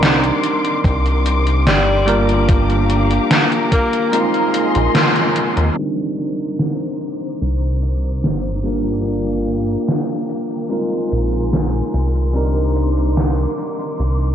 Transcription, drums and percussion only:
0.03 snare, closed hi-hat
0.24 closed hi-hat
0.44 closed hi-hat
0.65 closed hi-hat
0.84 kick, closed hi-hat
1.06 closed hi-hat
1.26 closed hi-hat
1.47 closed hi-hat
1.67 snare, closed hi-hat
2.08 closed hi-hat
2.29 closed hi-hat
2.49 kick, closed hi-hat
2.70 closed hi-hat
2.90 closed hi-hat
3.11 closed hi-hat
3.31 snare, closed hi-hat
3.52 closed hi-hat
3.72 kick, closed hi-hat
3.93 closed hi-hat
4.13 closed hi-hat
4.34 closed hi-hat
4.54 closed hi-hat
4.75 closed hi-hat
4.95 snare, closed hi-hat
5.16 closed hi-hat
5.36 closed hi-hat
5.57 closed hi-hat
5.77 closed hi-hat, crash
6.18 closed hi-hat
6.40 closed hi-hat
6.59 snare, closed hi-hat
6.80 closed hi-hat
7.01 closed hi-hat
7.22 closed hi-hat
7.42 closed hi-hat
7.63 closed hi-hat
7.83 closed hi-hat
8.04 closed hi-hat
8.24 snare, closed hi-hat
8.45 closed hi-hat
8.65 closed hi-hat
8.86 closed hi-hat
9.06 closed hi-hat
9.28 closed hi-hat
9.48 closed hi-hat
9.69 closed hi-hat
9.89 snare, closed hi-hat
10.10 closed hi-hat
10.29 closed hi-hat
10.51 closed hi-hat
10.71 closed hi-hat
10.92 closed hi-hat
11.12 closed hi-hat
11.33 closed hi-hat
11.53 snare, closed hi-hat
11.74 closed hi-hat
11.94 closed hi-hat
12.15 closed hi-hat
12.35 closed hi-hat
12.56 closed hi-hat
12.76 closed hi-hat
12.97 closed hi-hat
13.17 snare, closed hi-hat
13.39 closed hi-hat
13.58 closed hi-hat
13.80 closed hi-hat
14.00 closed hi-hat
14.21 closed hi-hat

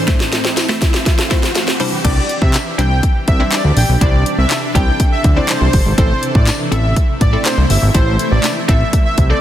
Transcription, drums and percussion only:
0.08 kick, snare, closed hi-hat
0.20 snare
0.32 snare, closed hi-hat
0.45 snare
0.57 snare, closed hi-hat, tambourine
0.69 snare
0.82 kick, snare, closed hi-hat
0.94 snare
1.06 kick, snare, closed hi-hat
1.19 snare
1.31 kick, snare, closed hi-hat
1.43 snare
1.55 snare, closed hi-hat, tambourine
1.68 snare
1.80 open hi-hat
2.05 kick, closed hi-hat, crash
2.29 closed hi-hat
2.42 kick
2.54 snare, clap, closed hi-hat, tambourine
2.79 closed hi-hat
3.03 kick, closed hi-hat
3.28 kick, closed hi-hat
3.52 snare, clap, closed hi-hat, tambourine
3.77 open hi-hat
4.01 kick, closed hi-hat
4.26 closed hi-hat
4.51 snare, clap, closed hi-hat, tambourine
4.75 kick, closed hi-hat
5.00 kick, closed hi-hat
5.24 kick, closed hi-hat
5.49 snare, clap, closed hi-hat, tambourine
5.73 kick, open hi-hat
5.98 kick, closed hi-hat
6.23 closed hi-hat
6.35 kick
6.47 snare, clap, closed hi-hat, tambourine
6.72 closed hi-hat
6.96 kick, closed hi-hat
7.21 kick, closed hi-hat
7.45 snare, clap, closed hi-hat, tambourine
7.70 open hi-hat
7.95 kick, closed hi-hat
8.19 closed hi-hat
8.44 snare, clap, closed hi-hat, tambourine
8.69 kick, closed hi-hat
8.93 kick, closed hi-hat
9.18 kick, closed hi-hat

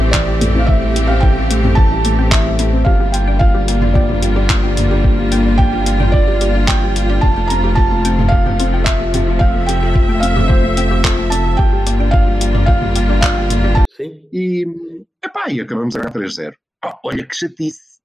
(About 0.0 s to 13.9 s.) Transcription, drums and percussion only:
0.14 kick, clap
0.41 closed hi-hat, mid tom
0.69 kick
0.96 closed hi-hat
1.23 kick
1.51 closed hi-hat
1.64 mid tom
1.77 kick
2.05 closed hi-hat
2.32 kick, clap
2.59 closed hi-hat
2.86 kick
3.14 closed hi-hat
3.41 kick
3.68 closed hi-hat
3.82 mid tom
3.95 kick
4.09 mid tom
4.22 closed hi-hat
4.50 kick, clap
4.77 closed hi-hat, mid tom
5.04 kick
5.32 closed hi-hat
5.59 kick
5.86 closed hi-hat
6.00 mid tom
6.14 kick
6.41 closed hi-hat
6.68 kick, clap
6.96 closed hi-hat
7.23 kick
7.50 closed hi-hat
7.78 kick
8.05 closed hi-hat
8.19 mid tom
8.32 kick
8.46 mid tom
8.60 closed hi-hat
8.87 kick, clap
9.14 closed hi-hat, mid tom
9.41 kick
9.69 closed hi-hat
9.96 kick
10.23 closed hi-hat
10.37 mid tom
10.50 kick
10.77 closed hi-hat
11.05 kick, clap
11.32 closed hi-hat
11.59 kick
11.87 closed hi-hat
12.14 kick
12.41 closed hi-hat
12.55 mid tom
12.68 kick
12.82 mid tom
12.96 closed hi-hat
13.23 kick, clap
13.50 closed hi-hat, mid tom
13.77 kick

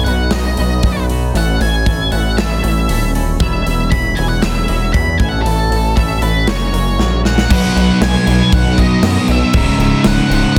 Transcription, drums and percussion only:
0.06 open hi-hat
0.31 snare, open hi-hat
0.57 open hi-hat
0.83 kick, open hi-hat
1.09 open hi-hat
1.35 open hi-hat
1.61 open hi-hat
1.86 kick, open hi-hat
2.12 open hi-hat
2.38 snare, open hi-hat
2.64 open hi-hat
2.89 open hi-hat
3.15 open hi-hat
3.40 kick, open hi-hat
3.67 open hi-hat
3.92 kick, open hi-hat
4.17 open hi-hat
4.42 snare, open hi-hat
4.68 open hi-hat
4.94 kick, open hi-hat
5.20 kick, open hi-hat
5.46 open hi-hat
5.72 open hi-hat
5.97 kick, open hi-hat
6.22 open hi-hat
6.47 snare, open hi-hat
6.74 open hi-hat
6.99 snare
7.25 snare
7.38 snare
7.50 kick, crash
7.77 crash
8.02 snare, crash
8.27 crash
8.53 kick, crash
8.78 kick, crash
9.03 snare, crash
9.28 crash
9.53 kick, crash
9.80 crash
10.04 snare, crash
10.31 crash

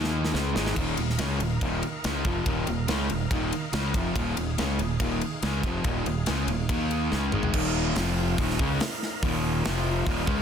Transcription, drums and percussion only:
0.04 snare
0.25 snare
0.35 snare
0.56 snare
0.66 snare
0.76 kick, ride, crash
0.97 ride
1.10 snare
1.19 snare, ride
1.40 ride
1.61 kick, ride
1.83 ride
2.04 snare, ride
2.25 kick, ride
2.46 kick, ride
2.67 ride
2.88 snare, ride
3.10 ride
3.31 kick, ride
3.53 ride
3.73 snare, ride
3.94 kick, ride
4.16 kick, ride
4.37 ride
4.58 snare, ride
4.79 ride
5.00 kick, ride
5.21 ride
5.42 snare, ride
5.63 kick, ride
5.84 kick, ride
6.06 ride
6.26 snare, ride
6.48 ride
6.69 kick, ride
6.91 ride
7.12 snare
7.32 mid tom
7.43 floor tom
7.54 kick, crash
7.96 snare, open hi-hat
8.38 kick, open hi-hat
8.50 snare
8.59 kick
8.80 snare, open hi-hat
9.03 snare
9.23 kick, open hi-hat
9.65 snare, open hi-hat
10.07 kick, open hi-hat
10.27 kick

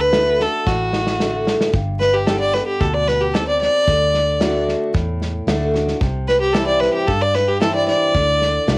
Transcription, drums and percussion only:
0.13 snare, hi-hat pedal
0.40 snare
0.67 kick, snare
0.93 snare
1.07 snare
1.20 snare, hi-hat pedal
1.47 snare
1.61 snare
1.74 kick, snare
2.01 snare
2.27 snare, hi-hat pedal
2.54 snare
2.81 kick, snare
3.08 snare
3.35 snare, hi-hat pedal
3.62 snare
3.87 kick, snare
4.14 snare
4.41 snare, hi-hat pedal
4.69 snare
4.95 kick, snare
5.22 snare
5.48 snare, hi-hat pedal
5.75 snare
5.88 snare
6.01 kick, snare
6.29 snare
6.55 snare, hi-hat pedal
6.82 snare
7.08 kick, snare
7.35 snare
7.62 snare, hi-hat pedal
7.88 snare
8.15 kick, snare
8.42 snare
8.68 snare, hi-hat pedal

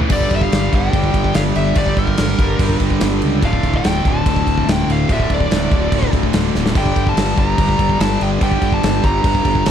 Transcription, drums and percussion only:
0.10 kick, crash
0.21 kick
0.31 kick, crash
0.41 kick
0.52 snare, crash
0.73 kick, crash
0.93 kick, crash
1.04 kick
1.14 kick, crash
1.24 kick
1.34 snare, crash
1.55 crash
1.75 kick, crash
1.86 kick
1.97 kick, crash
2.07 kick
2.17 snare, crash
2.39 kick, crash
2.59 kick, crash
2.70 kick
2.80 kick, crash
2.90 kick
3.00 snare, crash
3.22 crash
3.43 kick, crash
3.53 kick
3.63 kick, crash
3.74 kick
3.84 snare, crash
4.05 kick, crash
4.26 kick, crash
4.36 kick
4.47 kick, crash
4.58 kick
4.68 snare, crash
4.90 crash
5.09 kick, crash
5.20 kick
5.30 kick, crash
5.40 kick
5.51 snare, crash
5.71 kick, crash
5.92 kick, crash
6.03 kick
6.13 kick, crash
6.23 kick
6.33 snare, crash
6.55 snare
6.66 snare
6.75 kick, crash
6.86 kick
6.96 kick, crash
7.07 kick
7.17 snare, crash
7.38 kick, crash
7.58 kick, crash
7.69 kick
7.79 kick, crash
7.89 kick
8.00 snare, crash
8.21 crash
8.41 kick, crash
8.52 kick
8.62 kick, crash
8.72 kick
8.83 snare, crash
9.04 kick, crash
9.24 kick, crash
9.35 kick
9.45 kick, crash
9.55 kick
9.66 snare, crash

